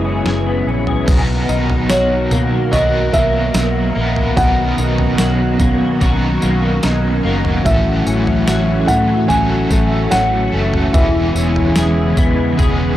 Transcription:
Already playing: fingered electric bass F#1, clean electric guitar F#2 G#4, string machine C#3 F#3 G#3 B3 E4, felt piano B4
0.05 clean electric guitar C#4
0.25 fingered electric bass F#1, clean electric guitar G#4, snare
0.46 clean electric guitar B3
0.67 fingered electric bass A#1, clean electric guitar C#4
0.87 clean electric guitar G#4, floor tom
1.06 fingered electric bass B1, overdriven electric guitar B2 F#3, string machine D#3 F#3 F#4 A#4, kick, floor tom, crash, tambourine
1.10 overdriven electric guitar B3 D#4 A#4
1.49 fingered electric bass B1, clean electric guitar D#4, tambourine
1.70 floor tom
1.89 fingered electric bass B1, clean electric guitar F#4, felt piano C#5, snare, tambourine
2.31 fingered electric bass B2, clean electric guitar A#3, floor tom, tambourine
2.72 fingered electric bass B1, overdriven electric guitar F#3 B3, clean electric guitar F#4, felt piano D#5, floor tom, tambourine
2.77 overdriven electric guitar A#4
3.13 fingered electric bass B1, clean electric guitar A#3, felt piano E5, kick, tambourine
3.54 fingered electric bass B1, snare, tambourine
3.95 fingered electric bass A#1, clean electric guitar A#3, overdriven electric guitar A#4
4.00 overdriven electric guitar B3
4.16 floor tom
4.35 fingered electric bass B1, overdriven electric guitar B2 F#3, clean electric guitar B2, string machine C#4, felt piano F#5, kick, floor tom, tambourine
4.40 overdriven electric guitar B3 D#4 A#4
4.78 fingered electric bass B1, clean electric guitar D#4, tambourine
4.98 floor tom
5.18 fingered electric bass B1, clean electric guitar F#4, snare, tambourine
5.60 fingered electric bass B2, clean electric guitar A#3, kick, floor tom, tambourine
6.00 fingered electric bass B1, overdriven electric guitar F#3 B3 D#4, clean electric guitar F#4, kick, floor tom, tambourine
6.05 overdriven electric guitar A#4
6.42 fingered electric bass B1, clean electric guitar A#3, tambourine
6.83 fingered electric bass B1, clean electric guitar D#4, snare, tambourine
7.23 fingered electric bass F#1, clean electric guitar A#3, overdriven electric guitar D#4 A#4
7.29 overdriven electric guitar B3
7.45 floor tom
7.64 fingered electric bass A1, overdriven electric guitar A2 E3 F#3, clean electric guitar A2, string machine E3 A3, felt piano E5, kick, floor tom, tambourine
7.69 overdriven electric guitar A3 C#4 A4
8.06 fingered electric bass A1, clean electric guitar C#4, tambourine
8.27 floor tom
8.47 fingered electric bass A1, clean electric guitar F#4, snare, tambourine
8.87 fingered electric bass A2, clean electric guitar A3, felt piano F#5, floor tom, tambourine
9.28 fingered electric bass A1, overdriven electric guitar F#3 A3 C#4, clean electric guitar F#4, felt piano G#5, floor tom, tambourine
9.34 overdriven electric guitar A4
9.71 fingered electric bass A1, clean electric guitar A3, kick, tambourine
10.11 fingered electric bass A1, clean electric guitar C#4, felt piano F#5, snare, tambourine
10.52 fingered electric bass F#1, clean electric guitar A3, overdriven electric guitar A3 C#4 A4
10.58 overdriven electric guitar F#3
10.74 floor tom
10.92 fingered electric bass E1, string machine C#3 G#3 B3 E4, overdriven electric guitar E3 G#3, clean electric guitar E3, felt piano E5, kick, floor tom, tambourine
10.97 overdriven electric guitar B3 C#4 G#4
11.35 fingered electric bass E1, clean electric guitar C#4, tambourine
11.56 floor tom
11.76 fingered electric bass E1, clean electric guitar G#4, snare, tambourine
12.17 fingered electric bass E2, clean electric guitar B3, kick, floor tom, tambourine
12.57 fingered electric bass E1, overdriven electric guitar G#3 B3 C#4, clean electric guitar G#4, kick, floor tom, tambourine
12.63 overdriven electric guitar G#4

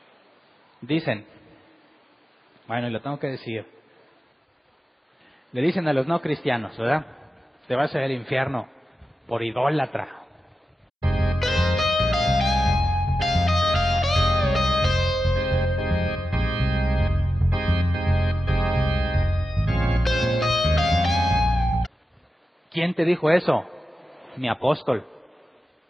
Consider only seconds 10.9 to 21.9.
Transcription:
11.03 fingered electric bass F1, tonewheel organ G#3 C4 D#4 G4
11.19 fingered electric bass F1
11.43 tonewheel organ G#3 C4 D#4 A#4, overdriven electric guitar C5
11.58 fingered electric bass F2
11.79 overdriven electric guitar D#5
11.85 muted fingered electric bass stroke
11.99 fingered electric bass A#1, tonewheel organ G3 G#3 C4 D#4
12.14 overdriven electric guitar F5
12.27 fingered electric bass C2
12.41 overdriven electric guitar G#5
12.66 fingered electric bass F1
13.07 fingered electric bass F1
13.19 tonewheel organ G#3 C4 D#4 G4, overdriven electric guitar F5
13.35 fingered electric bass F2
13.48 overdriven electric guitar D#5
13.61 tonewheel organ G#3 C4 D#4 G4
13.74 fingered electric bass F1, overdriven electric guitar F5
14.04 overdriven electric guitar D#5
14.15 fingered electric bass F1, tonewheel organ G#3 C4 D#4 G4
14.43 fingered electric bass C2
14.56 overdriven electric guitar D#5
14.82 fingered electric bass F1, overdriven electric guitar C5
15.25 fingered electric bass F1
15.36 tonewheel organ G#3 C4 D#4 G4
15.51 fingered electric bass F1
15.78 tonewheel organ G#3 C4 D#4 G4
15.91 fingered electric bass F2
16.18 muted fingered electric bass stroke
16.33 fingered electric bass A#1, tonewheel organ G#3 C4 D#4 G4
16.60 fingered electric bass C2
16.99 fingered electric bass F1
17.41 fingered electric bass F1
17.52 tonewheel organ G#3 C4 D#4 G4
17.68 fingered electric bass F2
17.94 tonewheel organ G#3 C4 D#4 G4
18.07 fingered electric bass F1
18.47 fingered electric bass F1, tonewheel organ G#3 C4 D#4 G4
18.76 fingered electric bass C2
19.14 fingered electric bass F1, tonewheel organ D#5
19.57 fingered electric bass G#1
19.67 fingered electric bass A#1, tonewheel organ G#3 C4 C#4 F4
19.84 fingered electric bass A#1
20.07 tonewheel organ G#3 C4, overdriven electric guitar C5
20.11 tonewheel organ C#4 F4
20.23 fingered electric bass A#2
20.42 overdriven electric guitar D#5
20.50 muted fingered electric bass stroke
20.64 fingered electric bass D#2, tonewheel organ G3 G#3 C4 C#4
20.78 overdriven electric guitar F5
20.92 fingered electric bass F2
21.05 overdriven electric guitar G#5
21.31 fingered electric bass A#1
21.57 overdriven electric guitar G5
21.73 fingered electric bass A#1

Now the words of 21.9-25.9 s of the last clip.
¿Quién te dijo eso? Mi apóstol.